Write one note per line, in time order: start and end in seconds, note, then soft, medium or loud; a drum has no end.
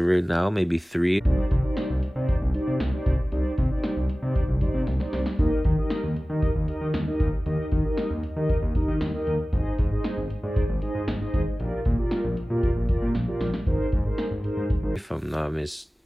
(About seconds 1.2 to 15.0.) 1.25 1.37 C2 loud
1.25 1.45 D#4 medium
1.25 1.45 G4 medium
1.25 1.45 C5 medium
1.25 1.45 D5 medium
1.25 kick loud
1.25 closed hi-hat medium
1.51 1.63 C3 loud
1.51 kick loud
1.51 closed hi-hat medium
1.64 1.91 D#4 medium
1.64 1.91 G4 medium
1.64 1.91 C5 medium
1.64 1.91 D5 medium
1.77 snare loud
1.77 closed hi-hat medium
1.90 2.01 C2 loud
2.03 closed hi-hat medium
2.16 2.27 C3 loud
2.16 2.36 D#4 medium
2.16 2.36 G4 medium
2.16 2.36 C5 medium
2.16 2.36 D5 loud
2.29 kick loud
2.29 closed hi-hat medium
2.42 2.53 C2 loud
2.54 2.74 D#4 medium
2.54 2.74 G4 medium
2.54 2.74 C5 medium
2.54 2.74 D5 loud
2.54 closed hi-hat medium
2.67 2.79 C3 medium
2.80 2.92 C2 loud
2.80 snare loud
2.80 closed hi-hat medium
2.93 3.13 D#4 medium
2.93 3.13 G4 medium
2.93 3.13 C5 medium
2.93 3.13 D5 loud
3.06 3.18 C2 medium
3.06 kick loud
3.06 closed hi-hat medium
3.32 3.43 C2 loud
3.32 3.52 D#4 medium
3.32 3.52 G4 medium
3.32 3.52 C5 medium
3.32 3.52 D5 medium
3.32 closed hi-hat medium
3.58 3.69 C3 loud
3.58 kick loud
3.58 closed hi-hat medium
3.71 3.98 D#4 medium
3.71 3.98 G4 medium
3.71 3.98 C5 medium
3.71 3.98 D5 medium
3.84 snare loud
3.84 closed hi-hat medium
3.97 4.08 C2 loud
4.09 closed hi-hat medium
4.22 4.34 C3 loud
4.22 4.43 D#4 medium
4.22 4.43 G4 medium
4.22 4.43 C5 medium
4.22 4.43 D5 medium
4.35 kick loud
4.35 closed hi-hat medium
4.48 4.60 C2 medium
4.61 4.81 D#4 medium
4.61 4.81 G4 medium
4.61 4.81 C5 medium
4.61 4.81 D5 medium
4.61 kick medium
4.61 closed hi-hat medium
4.74 4.86 C3 medium
4.87 4.99 C2 medium
4.87 snare medium
4.87 closed hi-hat medium
5.00 5.20 D#4 medium
5.00 5.20 G4 medium
5.00 5.20 C5 medium
5.00 5.20 D5 loud
5.00 snare medium
5.13 5.25 C2 medium
5.13 snare medium
5.13 open hi-hat medium
5.26 snare medium
5.39 5.50 D#2 loud
5.39 5.59 D#4 medium
5.39 5.59 G4 medium
5.39 5.59 A#4 medium
5.39 5.59 D#5 loud
5.39 kick loud
5.39 closed hi-hat medium
5.64 5.76 D#3 loud
5.64 kick loud
5.64 closed hi-hat medium
5.78 6.04 D#4 medium
5.78 6.04 G4 medium
5.78 6.04 A#4 medium
5.78 6.04 D#5 loud
5.90 snare loud
5.90 closed hi-hat medium
6.04 6.15 D#2 loud
6.16 closed hi-hat medium
6.30 6.41 D#3 medium
6.30 6.49 D#4 medium
6.30 6.49 G4 medium
6.30 6.49 A#4 medium
6.30 6.49 D#5 medium
6.42 kick loud
6.42 closed hi-hat medium
6.55 6.67 D#2 loud
6.68 6.88 D#4 medium
6.68 6.88 G4 medium
6.68 6.88 A#4 medium
6.68 6.88 D#5 loud
6.68 closed hi-hat medium
6.81 6.93 D#3 medium
6.94 7.06 D#2 loud
6.94 snare loud
6.94 closed hi-hat medium
7.07 7.27 D#4 medium
7.07 7.27 G4 medium
7.07 7.27 A#4 medium
7.07 7.27 D#5 loud
7.20 7.31 D#2 loud
7.20 kick loud
7.20 closed hi-hat medium
7.46 7.57 D#2 loud
7.46 7.66 D#4 medium
7.46 7.66 G4 medium
7.46 7.66 A#4 medium
7.46 7.66 D#5 loud
7.46 closed hi-hat medium
7.72 7.83 D#3 loud
7.72 kick loud
7.72 closed hi-hat medium
7.85 8.11 D#4 medium
7.85 8.11 G4 medium
7.85 8.11 A#4 medium
7.85 8.11 D#5 loud
7.98 snare loud
7.98 closed hi-hat medium
8.11 8.22 D#2 loud
8.23 closed hi-hat medium
8.36 8.48 D#3 medium
8.36 8.56 D#4 medium
8.36 8.56 G4 medium
8.36 8.56 A#4 medium
8.36 8.56 D#5 loud
8.49 kick loud
8.49 closed hi-hat medium
8.62 8.74 D#2 loud
8.75 8.95 D#4 medium
8.75 8.95 G4 medium
8.75 8.95 A#4 medium
8.75 8.95 D#5 loud
8.75 kick medium
8.75 closed hi-hat medium
8.88 9.00 D#3 loud
9.01 9.13 D#2 loud
9.01 snare loud
9.01 closed hi-hat medium
9.14 9.34 D#4 medium
9.14 9.34 G4 medium
9.14 9.34 A#4 medium
9.14 9.34 D#5 loud
9.27 9.38 D#2 medium
9.27 closed hi-hat medium
9.53 9.64 G#1 loud
9.53 9.73 D#4 medium
9.53 9.73 G#4 medium
9.53 9.73 C5 medium
9.53 9.73 D#5 medium
9.53 kick loud
9.53 closed hi-hat medium
9.78 9.90 G#2 loud
9.78 kick loud
9.78 closed hi-hat medium
9.92 10.18 D#4 medium
9.92 10.18 G#4 medium
9.92 10.18 C5 medium
9.92 10.18 D#5 medium
10.04 snare loud
10.04 closed hi-hat medium
10.17 10.29 G#1 loud
10.30 closed hi-hat medium
10.43 10.55 G#2 loud
10.43 10.63 D#4 medium
10.43 10.63 G#4 medium
10.43 10.63 C5 medium
10.43 10.63 D5 loud
10.56 kick loud
10.56 closed hi-hat medium
10.69 10.81 G#1 loud
10.82 11.02 D#4 medium
10.82 11.02 G#4 medium
10.82 11.02 C5 medium
10.82 11.02 D#5 loud
10.82 closed hi-hat medium
10.95 11.06 G#2 medium
11.08 11.19 G#1 loud
11.08 snare loud
11.08 closed hi-hat medium
11.21 11.41 D#4 medium
11.21 11.41 G#4 medium
11.21 11.41 C5 medium
11.21 11.41 D#5 loud
11.34 11.45 G#1 loud
11.34 kick loud
11.34 closed hi-hat medium
11.60 11.71 A#1 loud
11.60 11.80 F4 medium
11.60 11.80 G4 medium
11.60 11.80 A#4 medium
11.60 11.80 D5 medium
11.60 closed hi-hat medium
11.85 11.97 A#2 medium
11.85 kick loud
11.85 closed hi-hat medium
11.98 12.25 F4 medium
11.98 12.25 G4 medium
11.98 12.25 A#4 medium
11.98 12.25 D5 loud
12.11 snare loud
12.11 closed hi-hat medium
12.24 12.36 A#1 loud
12.37 closed hi-hat medium
12.50 12.62 A#2 medium
12.50 12.70 F4 medium
12.50 12.70 G4 medium
12.50 12.70 A#4 medium
12.50 12.70 D5 loud
12.63 kick loud
12.63 closed hi-hat medium
12.76 12.87 A#1 loud
12.89 13.09 F4 medium
12.89 13.09 G4 medium
12.89 13.09 A#4 medium
12.89 13.09 D5 loud
12.89 kick medium
12.89 closed hi-hat medium
13.02 13.13 A#2 loud
13.15 13.26 A#1 medium
13.15 snare medium
13.15 closed hi-hat medium
13.28 13.48 F4 medium
13.28 13.48 G4 medium
13.28 13.48 A#4 medium
13.28 13.48 D5 loud
13.41 13.52 A#1 medium
13.41 snare medium
13.41 open hi-hat medium
13.54 snare medium
13.67 13.78 G#1 loud
13.67 13.87 D#4 medium
13.67 13.87 G#4 medium
13.67 13.87 A#4 medium
13.67 13.87 C5 medium
13.67 kick loud
13.67 closed hi-hat medium
13.92 14.04 G#2 medium
13.92 kick loud
13.92 closed hi-hat medium
14.05 14.25 D#4 medium
14.05 14.25 G#4 medium
14.05 14.25 A#4 medium
14.05 14.25 C5 medium
14.18 snare loud
14.18 closed hi-hat medium
14.31 14.43 G#1 loud
14.44 14.64 D#4 medium
14.44 14.64 G#4 medium
14.44 14.64 A#4 medium
14.44 14.64 C5 medium
14.44 closed hi-hat medium
14.57 14.68 G#2 medium
14.70 kick medium
14.70 closed hi-hat medium
14.83 14.94 G#1 medium
14.83 14.96 D#4 medium
14.83 14.96 G#4 medium
14.83 14.96 A#4 medium
14.83 14.96 C5 medium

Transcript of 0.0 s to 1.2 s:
right now, maybe three